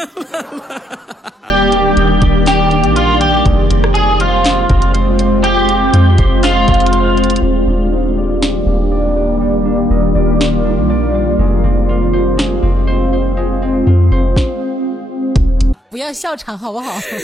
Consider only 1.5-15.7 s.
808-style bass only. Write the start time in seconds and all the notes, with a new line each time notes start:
Already playing: D#1
1.97 D#1
2.22 D#1
2.84 A#1
3.46 F1
3.71 F1
4.70 F1
5.94 F2
6.18 F1
6.68 F1
7.42 D#1
7.67 D#1
8.66 D#1
9.90 D#1
10.15 D#1
10.77 A#1
11.39 F1
11.64 F1
12.63 F1
13.87 F2
14.12 F1
15.36 D#1
15.60 D#1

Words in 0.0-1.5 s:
啦啦！